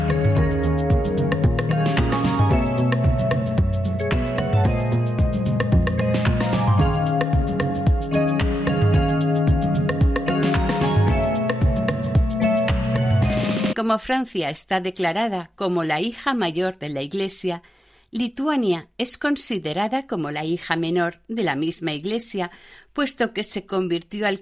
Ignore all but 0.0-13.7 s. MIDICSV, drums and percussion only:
0, 0, Header, 1, 2, 480
1, 0, Start_track
1, 0, Tempo, 535714
1, 329, Time_signature, 4, 2, 24, 8
1, 12306, End_track
2, 0, Start_track
2, 0, Title_t, "Drums"
2, 83, Note_on_c, 9, 63, 69
2, 83, Note_on_c, 9, 64, 71
2, 86, Note_on_c, 9, 82, 78
2, 90, Note_on_c, 9, 37, 90
2, 172, Note_off_c, 9, 63, 0
2, 172, Note_off_c, 9, 64, 0
2, 176, Note_off_c, 9, 82, 0
2, 179, Note_off_c, 9, 37, 0
2, 221, Note_on_c, 9, 45, 97
2, 310, Note_off_c, 9, 45, 0
2, 322, Note_on_c, 9, 64, 75
2, 328, Note_on_c, 9, 36, 115
2, 329, Note_on_c, 9, 82, 82
2, 412, Note_off_c, 9, 64, 0
2, 418, Note_off_c, 9, 36, 0
2, 418, Note_off_c, 9, 82, 0
2, 457, Note_on_c, 9, 82, 50
2, 547, Note_off_c, 9, 82, 0
2, 569, Note_on_c, 9, 82, 88
2, 658, Note_off_c, 9, 82, 0
2, 699, Note_on_c, 9, 82, 54
2, 789, Note_off_c, 9, 82, 0
2, 803, Note_on_c, 9, 64, 78
2, 808, Note_on_c, 9, 36, 82
2, 809, Note_on_c, 9, 82, 64
2, 893, Note_off_c, 9, 64, 0
2, 898, Note_off_c, 9, 36, 0
2, 899, Note_off_c, 9, 82, 0
2, 936, Note_on_c, 9, 82, 63
2, 940, Note_on_c, 9, 63, 75
2, 1026, Note_off_c, 9, 82, 0
2, 1029, Note_off_c, 9, 63, 0
2, 1050, Note_on_c, 9, 64, 74
2, 1053, Note_on_c, 9, 82, 86
2, 1140, Note_off_c, 9, 64, 0
2, 1142, Note_off_c, 9, 82, 0
2, 1180, Note_on_c, 9, 63, 54
2, 1181, Note_on_c, 9, 37, 88
2, 1183, Note_on_c, 9, 82, 48
2, 1270, Note_off_c, 9, 63, 0
2, 1271, Note_off_c, 9, 37, 0
2, 1272, Note_off_c, 9, 82, 0
2, 1288, Note_on_c, 9, 36, 118
2, 1289, Note_on_c, 9, 82, 64
2, 1377, Note_off_c, 9, 36, 0
2, 1379, Note_off_c, 9, 82, 0
2, 1422, Note_on_c, 9, 37, 97
2, 1424, Note_on_c, 9, 82, 58
2, 1512, Note_off_c, 9, 37, 0
2, 1514, Note_off_c, 9, 82, 0
2, 1532, Note_on_c, 9, 82, 92
2, 1533, Note_on_c, 9, 37, 89
2, 1534, Note_on_c, 9, 63, 66
2, 1621, Note_off_c, 9, 82, 0
2, 1622, Note_off_c, 9, 37, 0
2, 1623, Note_off_c, 9, 63, 0
2, 1660, Note_on_c, 9, 82, 55
2, 1666, Note_on_c, 9, 38, 64
2, 1749, Note_off_c, 9, 82, 0
2, 1756, Note_off_c, 9, 38, 0
2, 1769, Note_on_c, 9, 82, 76
2, 1770, Note_on_c, 9, 63, 67
2, 1771, Note_on_c, 9, 36, 91
2, 1772, Note_on_c, 9, 39, 88
2, 1859, Note_off_c, 9, 82, 0
2, 1860, Note_off_c, 9, 36, 0
2, 1860, Note_off_c, 9, 63, 0
2, 1862, Note_off_c, 9, 39, 0
2, 1899, Note_on_c, 9, 82, 49
2, 1902, Note_on_c, 9, 37, 89
2, 1902, Note_on_c, 9, 38, 65
2, 1989, Note_off_c, 9, 82, 0
2, 1991, Note_off_c, 9, 37, 0
2, 1991, Note_off_c, 9, 38, 0
2, 2004, Note_on_c, 9, 63, 69
2, 2004, Note_on_c, 9, 64, 70
2, 2007, Note_on_c, 9, 82, 83
2, 2011, Note_on_c, 9, 38, 65
2, 2093, Note_off_c, 9, 63, 0
2, 2093, Note_off_c, 9, 64, 0
2, 2097, Note_off_c, 9, 82, 0
2, 2100, Note_off_c, 9, 38, 0
2, 2141, Note_on_c, 9, 45, 89
2, 2231, Note_off_c, 9, 45, 0
2, 2242, Note_on_c, 9, 64, 78
2, 2248, Note_on_c, 9, 36, 119
2, 2249, Note_on_c, 9, 82, 85
2, 2331, Note_off_c, 9, 64, 0
2, 2338, Note_off_c, 9, 36, 0
2, 2339, Note_off_c, 9, 82, 0
2, 2377, Note_on_c, 9, 82, 50
2, 2467, Note_off_c, 9, 82, 0
2, 2487, Note_on_c, 9, 82, 91
2, 2577, Note_off_c, 9, 82, 0
2, 2617, Note_on_c, 9, 82, 54
2, 2619, Note_on_c, 9, 37, 97
2, 2707, Note_off_c, 9, 82, 0
2, 2709, Note_off_c, 9, 37, 0
2, 2720, Note_on_c, 9, 64, 80
2, 2727, Note_on_c, 9, 36, 79
2, 2727, Note_on_c, 9, 82, 61
2, 2810, Note_off_c, 9, 64, 0
2, 2816, Note_off_c, 9, 36, 0
2, 2817, Note_off_c, 9, 82, 0
2, 2856, Note_on_c, 9, 82, 63
2, 2860, Note_on_c, 9, 63, 74
2, 2945, Note_off_c, 9, 82, 0
2, 2950, Note_off_c, 9, 63, 0
2, 2967, Note_on_c, 9, 37, 96
2, 2968, Note_on_c, 9, 64, 71
2, 2971, Note_on_c, 9, 82, 85
2, 3056, Note_off_c, 9, 37, 0
2, 3058, Note_off_c, 9, 64, 0
2, 3061, Note_off_c, 9, 82, 0
2, 3101, Note_on_c, 9, 82, 50
2, 3102, Note_on_c, 9, 63, 55
2, 3191, Note_off_c, 9, 63, 0
2, 3191, Note_off_c, 9, 82, 0
2, 3206, Note_on_c, 9, 36, 120
2, 3206, Note_on_c, 9, 82, 66
2, 3295, Note_off_c, 9, 82, 0
2, 3296, Note_off_c, 9, 36, 0
2, 3341, Note_on_c, 9, 82, 60
2, 3431, Note_off_c, 9, 82, 0
2, 3447, Note_on_c, 9, 82, 93
2, 3452, Note_on_c, 9, 63, 67
2, 3537, Note_off_c, 9, 82, 0
2, 3542, Note_off_c, 9, 63, 0
2, 3576, Note_on_c, 9, 82, 52
2, 3665, Note_off_c, 9, 82, 0
2, 3684, Note_on_c, 9, 82, 72
2, 3687, Note_on_c, 9, 39, 87
2, 3689, Note_on_c, 9, 36, 95
2, 3689, Note_on_c, 9, 63, 64
2, 3774, Note_off_c, 9, 82, 0
2, 3777, Note_off_c, 9, 39, 0
2, 3779, Note_off_c, 9, 36, 0
2, 3779, Note_off_c, 9, 63, 0
2, 3815, Note_on_c, 9, 82, 51
2, 3905, Note_off_c, 9, 82, 0
2, 3924, Note_on_c, 9, 82, 83
2, 3925, Note_on_c, 9, 63, 66
2, 3925, Note_on_c, 9, 64, 69
2, 3927, Note_on_c, 9, 37, 89
2, 4013, Note_off_c, 9, 82, 0
2, 4015, Note_off_c, 9, 63, 0
2, 4015, Note_off_c, 9, 64, 0
2, 4017, Note_off_c, 9, 37, 0
2, 4057, Note_on_c, 9, 45, 98
2, 4147, Note_off_c, 9, 45, 0
2, 4165, Note_on_c, 9, 64, 76
2, 4166, Note_on_c, 9, 82, 81
2, 4167, Note_on_c, 9, 36, 114
2, 4255, Note_off_c, 9, 64, 0
2, 4255, Note_off_c, 9, 82, 0
2, 4257, Note_off_c, 9, 36, 0
2, 4294, Note_on_c, 9, 82, 51
2, 4384, Note_off_c, 9, 82, 0
2, 4406, Note_on_c, 9, 82, 93
2, 4496, Note_off_c, 9, 82, 0
2, 4537, Note_on_c, 9, 82, 53
2, 4627, Note_off_c, 9, 82, 0
2, 4642, Note_on_c, 9, 64, 74
2, 4647, Note_on_c, 9, 36, 79
2, 4647, Note_on_c, 9, 82, 62
2, 4732, Note_off_c, 9, 64, 0
2, 4737, Note_off_c, 9, 36, 0
2, 4737, Note_off_c, 9, 82, 0
2, 4776, Note_on_c, 9, 82, 65
2, 4780, Note_on_c, 9, 63, 74
2, 4865, Note_off_c, 9, 82, 0
2, 4869, Note_off_c, 9, 63, 0
2, 4890, Note_on_c, 9, 64, 75
2, 4891, Note_on_c, 9, 82, 85
2, 4980, Note_off_c, 9, 64, 0
2, 4980, Note_off_c, 9, 82, 0
2, 5019, Note_on_c, 9, 37, 92
2, 5020, Note_on_c, 9, 63, 52
2, 5020, Note_on_c, 9, 82, 50
2, 5109, Note_off_c, 9, 37, 0
2, 5109, Note_off_c, 9, 63, 0
2, 5110, Note_off_c, 9, 82, 0
2, 5127, Note_on_c, 9, 82, 62
2, 5128, Note_on_c, 9, 36, 120
2, 5217, Note_off_c, 9, 36, 0
2, 5217, Note_off_c, 9, 82, 0
2, 5260, Note_on_c, 9, 37, 91
2, 5263, Note_on_c, 9, 82, 59
2, 5350, Note_off_c, 9, 37, 0
2, 5352, Note_off_c, 9, 82, 0
2, 5369, Note_on_c, 9, 82, 91
2, 5370, Note_on_c, 9, 37, 91
2, 5373, Note_on_c, 9, 63, 72
2, 5459, Note_off_c, 9, 82, 0
2, 5460, Note_off_c, 9, 37, 0
2, 5462, Note_off_c, 9, 63, 0
2, 5498, Note_on_c, 9, 82, 51
2, 5504, Note_on_c, 9, 38, 69
2, 5587, Note_off_c, 9, 82, 0
2, 5594, Note_off_c, 9, 38, 0
2, 5605, Note_on_c, 9, 82, 73
2, 5608, Note_on_c, 9, 39, 87
2, 5610, Note_on_c, 9, 36, 92
2, 5611, Note_on_c, 9, 63, 71
2, 5695, Note_off_c, 9, 82, 0
2, 5698, Note_off_c, 9, 39, 0
2, 5700, Note_off_c, 9, 36, 0
2, 5701, Note_off_c, 9, 63, 0
2, 5736, Note_on_c, 9, 82, 53
2, 5739, Note_on_c, 9, 37, 88
2, 5739, Note_on_c, 9, 38, 65
2, 5826, Note_off_c, 9, 82, 0
2, 5828, Note_off_c, 9, 37, 0
2, 5828, Note_off_c, 9, 38, 0
2, 5846, Note_on_c, 9, 82, 80
2, 5848, Note_on_c, 9, 63, 68
2, 5848, Note_on_c, 9, 64, 67
2, 5849, Note_on_c, 9, 38, 65
2, 5935, Note_off_c, 9, 82, 0
2, 5938, Note_off_c, 9, 63, 0
2, 5938, Note_off_c, 9, 64, 0
2, 5939, Note_off_c, 9, 38, 0
2, 5980, Note_on_c, 9, 45, 91
2, 5983, Note_on_c, 9, 82, 49
2, 6070, Note_off_c, 9, 45, 0
2, 6072, Note_off_c, 9, 82, 0
2, 6086, Note_on_c, 9, 64, 80
2, 6088, Note_on_c, 9, 36, 117
2, 6088, Note_on_c, 9, 82, 80
2, 6176, Note_off_c, 9, 64, 0
2, 6177, Note_off_c, 9, 82, 0
2, 6178, Note_off_c, 9, 36, 0
2, 6215, Note_on_c, 9, 82, 52
2, 6305, Note_off_c, 9, 82, 0
2, 6328, Note_on_c, 9, 82, 90
2, 6418, Note_off_c, 9, 82, 0
2, 6458, Note_on_c, 9, 82, 53
2, 6459, Note_on_c, 9, 37, 99
2, 6547, Note_off_c, 9, 82, 0
2, 6549, Note_off_c, 9, 37, 0
2, 6567, Note_on_c, 9, 64, 77
2, 6568, Note_on_c, 9, 36, 80
2, 6569, Note_on_c, 9, 82, 62
2, 6657, Note_off_c, 9, 64, 0
2, 6658, Note_off_c, 9, 36, 0
2, 6658, Note_off_c, 9, 82, 0
2, 6696, Note_on_c, 9, 82, 64
2, 6705, Note_on_c, 9, 63, 73
2, 6786, Note_off_c, 9, 82, 0
2, 6795, Note_off_c, 9, 63, 0
2, 6808, Note_on_c, 9, 37, 90
2, 6812, Note_on_c, 9, 82, 84
2, 6816, Note_on_c, 9, 64, 74
2, 6897, Note_off_c, 9, 37, 0
2, 6902, Note_off_c, 9, 82, 0
2, 6905, Note_off_c, 9, 64, 0
2, 6943, Note_on_c, 9, 82, 51
2, 6946, Note_on_c, 9, 63, 53
2, 7032, Note_off_c, 9, 82, 0
2, 7036, Note_off_c, 9, 63, 0
2, 7048, Note_on_c, 9, 36, 119
2, 7048, Note_on_c, 9, 82, 64
2, 7138, Note_off_c, 9, 36, 0
2, 7138, Note_off_c, 9, 82, 0
2, 7183, Note_on_c, 9, 82, 61
2, 7273, Note_off_c, 9, 82, 0
2, 7289, Note_on_c, 9, 82, 91
2, 7296, Note_on_c, 9, 63, 69
2, 7379, Note_off_c, 9, 82, 0
2, 7385, Note_off_c, 9, 63, 0
2, 7418, Note_on_c, 9, 82, 55
2, 7507, Note_off_c, 9, 82, 0
2, 7525, Note_on_c, 9, 82, 73
2, 7528, Note_on_c, 9, 39, 91
2, 7531, Note_on_c, 9, 36, 95
2, 7534, Note_on_c, 9, 63, 70
2, 7615, Note_off_c, 9, 82, 0
2, 7618, Note_off_c, 9, 39, 0
2, 7620, Note_off_c, 9, 36, 0
2, 7624, Note_off_c, 9, 63, 0
2, 7657, Note_on_c, 9, 82, 51
2, 7746, Note_off_c, 9, 82, 0
2, 7765, Note_on_c, 9, 82, 80
2, 7769, Note_on_c, 9, 37, 91
2, 7769, Note_on_c, 9, 63, 66
2, 7769, Note_on_c, 9, 64, 70
2, 7855, Note_off_c, 9, 82, 0
2, 7858, Note_off_c, 9, 37, 0
2, 7858, Note_off_c, 9, 63, 0
2, 7858, Note_off_c, 9, 64, 0
2, 7899, Note_on_c, 9, 45, 93
2, 7989, Note_off_c, 9, 45, 0
2, 8006, Note_on_c, 9, 64, 80
2, 8007, Note_on_c, 9, 82, 87
2, 8009, Note_on_c, 9, 36, 117
2, 8096, Note_off_c, 9, 64, 0
2, 8097, Note_off_c, 9, 82, 0
2, 8099, Note_off_c, 9, 36, 0
2, 8137, Note_on_c, 9, 82, 51
2, 8227, Note_off_c, 9, 82, 0
2, 8249, Note_on_c, 9, 82, 91
2, 8339, Note_off_c, 9, 82, 0
2, 8379, Note_on_c, 9, 82, 54
2, 8469, Note_off_c, 9, 82, 0
2, 8484, Note_on_c, 9, 64, 73
2, 8489, Note_on_c, 9, 36, 77
2, 8490, Note_on_c, 9, 82, 62
2, 8573, Note_off_c, 9, 64, 0
2, 8579, Note_off_c, 9, 36, 0
2, 8580, Note_off_c, 9, 82, 0
2, 8617, Note_on_c, 9, 82, 61
2, 8623, Note_on_c, 9, 63, 76
2, 8707, Note_off_c, 9, 82, 0
2, 8712, Note_off_c, 9, 63, 0
2, 8730, Note_on_c, 9, 64, 74
2, 8735, Note_on_c, 9, 82, 87
2, 8820, Note_off_c, 9, 64, 0
2, 8824, Note_off_c, 9, 82, 0
2, 8863, Note_on_c, 9, 37, 94
2, 8863, Note_on_c, 9, 63, 50
2, 8864, Note_on_c, 9, 82, 53
2, 8952, Note_off_c, 9, 37, 0
2, 8952, Note_off_c, 9, 63, 0
2, 8953, Note_off_c, 9, 82, 0
2, 8969, Note_on_c, 9, 36, 118
2, 8970, Note_on_c, 9, 82, 66
2, 9059, Note_off_c, 9, 36, 0
2, 9059, Note_off_c, 9, 82, 0
2, 9103, Note_on_c, 9, 37, 95
2, 9105, Note_on_c, 9, 82, 58
2, 9192, Note_off_c, 9, 37, 0
2, 9195, Note_off_c, 9, 82, 0
2, 9211, Note_on_c, 9, 63, 69
2, 9211, Note_on_c, 9, 82, 88
2, 9212, Note_on_c, 9, 37, 90
2, 9300, Note_off_c, 9, 63, 0
2, 9301, Note_off_c, 9, 82, 0
2, 9302, Note_off_c, 9, 37, 0
2, 9339, Note_on_c, 9, 82, 52
2, 9345, Note_on_c, 9, 38, 68
2, 9428, Note_off_c, 9, 82, 0
2, 9435, Note_off_c, 9, 38, 0
2, 9447, Note_on_c, 9, 82, 74
2, 9448, Note_on_c, 9, 63, 64
2, 9450, Note_on_c, 9, 39, 91
2, 9451, Note_on_c, 9, 36, 91
2, 9536, Note_off_c, 9, 82, 0
2, 9538, Note_off_c, 9, 63, 0
2, 9540, Note_off_c, 9, 39, 0
2, 9541, Note_off_c, 9, 36, 0
2, 9577, Note_on_c, 9, 82, 53
2, 9579, Note_on_c, 9, 37, 93
2, 9579, Note_on_c, 9, 38, 65
2, 9667, Note_off_c, 9, 82, 0
2, 9669, Note_off_c, 9, 37, 0
2, 9669, Note_off_c, 9, 38, 0
2, 9685, Note_on_c, 9, 63, 72
2, 9685, Note_on_c, 9, 64, 67
2, 9686, Note_on_c, 9, 82, 81
2, 9689, Note_on_c, 9, 38, 63
2, 9775, Note_off_c, 9, 63, 0
2, 9775, Note_off_c, 9, 64, 0
2, 9775, Note_off_c, 9, 82, 0
2, 9779, Note_off_c, 9, 38, 0
2, 9821, Note_on_c, 9, 45, 97
2, 9911, Note_off_c, 9, 45, 0
2, 9924, Note_on_c, 9, 64, 78
2, 9929, Note_on_c, 9, 36, 113
2, 9929, Note_on_c, 9, 82, 86
2, 10013, Note_off_c, 9, 64, 0
2, 10019, Note_off_c, 9, 36, 0
2, 10019, Note_off_c, 9, 82, 0
2, 10057, Note_on_c, 9, 82, 51
2, 10147, Note_off_c, 9, 82, 0
2, 10169, Note_on_c, 9, 82, 93
2, 10259, Note_off_c, 9, 82, 0
2, 10298, Note_on_c, 9, 82, 51
2, 10300, Note_on_c, 9, 37, 98
2, 10388, Note_off_c, 9, 82, 0
2, 10389, Note_off_c, 9, 37, 0
2, 10403, Note_on_c, 9, 64, 78
2, 10408, Note_on_c, 9, 36, 83
2, 10409, Note_on_c, 9, 82, 60
2, 10492, Note_off_c, 9, 64, 0
2, 10497, Note_off_c, 9, 36, 0
2, 10498, Note_off_c, 9, 82, 0
2, 10538, Note_on_c, 9, 82, 63
2, 10540, Note_on_c, 9, 63, 75
2, 10628, Note_off_c, 9, 82, 0
2, 10630, Note_off_c, 9, 63, 0
2, 10648, Note_on_c, 9, 37, 101
2, 10649, Note_on_c, 9, 64, 78
2, 10653, Note_on_c, 9, 82, 88
2, 10738, Note_off_c, 9, 37, 0
2, 10739, Note_off_c, 9, 64, 0
2, 10743, Note_off_c, 9, 82, 0
2, 10781, Note_on_c, 9, 82, 50
2, 10782, Note_on_c, 9, 63, 52
2, 10871, Note_off_c, 9, 82, 0
2, 10872, Note_off_c, 9, 63, 0
2, 10888, Note_on_c, 9, 36, 116
2, 10888, Note_on_c, 9, 82, 64
2, 10977, Note_off_c, 9, 36, 0
2, 10977, Note_off_c, 9, 82, 0
2, 11022, Note_on_c, 9, 82, 59
2, 11111, Note_off_c, 9, 82, 0
2, 11129, Note_on_c, 9, 82, 88
2, 11133, Note_on_c, 9, 63, 69
2, 11218, Note_off_c, 9, 82, 0
2, 11223, Note_off_c, 9, 63, 0
2, 11258, Note_on_c, 9, 82, 51
2, 11347, Note_off_c, 9, 82, 0
2, 11366, Note_on_c, 9, 82, 78
2, 11369, Note_on_c, 9, 39, 88
2, 11370, Note_on_c, 9, 36, 92
2, 11372, Note_on_c, 9, 63, 66
2, 11456, Note_off_c, 9, 82, 0
2, 11459, Note_off_c, 9, 39, 0
2, 11460, Note_off_c, 9, 36, 0
2, 11462, Note_off_c, 9, 63, 0
2, 11499, Note_on_c, 9, 82, 53
2, 11589, Note_off_c, 9, 82, 0
2, 11606, Note_on_c, 9, 82, 84
2, 11607, Note_on_c, 9, 63, 71
2, 11607, Note_on_c, 9, 64, 71
2, 11610, Note_on_c, 9, 37, 93
2, 11696, Note_off_c, 9, 82, 0
2, 11697, Note_off_c, 9, 63, 0
2, 11697, Note_off_c, 9, 64, 0
2, 11699, Note_off_c, 9, 37, 0
2, 11741, Note_on_c, 9, 45, 96
2, 11831, Note_off_c, 9, 45, 0
2, 11848, Note_on_c, 9, 36, 112
2, 11848, Note_on_c, 9, 64, 80
2, 11849, Note_on_c, 9, 38, 58
2, 11849, Note_on_c, 9, 82, 85
2, 11914, Note_off_c, 9, 38, 0
2, 11914, Note_on_c, 9, 38, 51
2, 11938, Note_off_c, 9, 36, 0
2, 11938, Note_off_c, 9, 64, 0
2, 11938, Note_off_c, 9, 82, 0
2, 11976, Note_on_c, 9, 82, 52
2, 11981, Note_off_c, 9, 38, 0
2, 11981, Note_on_c, 9, 38, 62
2, 12034, Note_off_c, 9, 38, 0
2, 12034, Note_on_c, 9, 38, 56
2, 12066, Note_off_c, 9, 82, 0
2, 12087, Note_on_c, 9, 82, 92
2, 12088, Note_off_c, 9, 38, 0
2, 12088, Note_on_c, 9, 38, 63
2, 12154, Note_off_c, 9, 38, 0
2, 12154, Note_on_c, 9, 38, 53
2, 12177, Note_off_c, 9, 82, 0
2, 12217, Note_on_c, 9, 82, 54
2, 12220, Note_off_c, 9, 38, 0
2, 12220, Note_on_c, 9, 38, 71
2, 12274, Note_off_c, 9, 38, 0
2, 12274, Note_on_c, 9, 38, 57
2, 12306, Note_off_c, 9, 38, 0
2, 12306, Note_off_c, 9, 82, 0
2, 12306, End_track
0, 0, End_of_file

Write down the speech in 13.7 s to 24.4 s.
como Francia está declarada como la hija mayor de la Iglesia, Lituania es considerada como la hija menor de la misma Iglesia, puesto que se convirtió al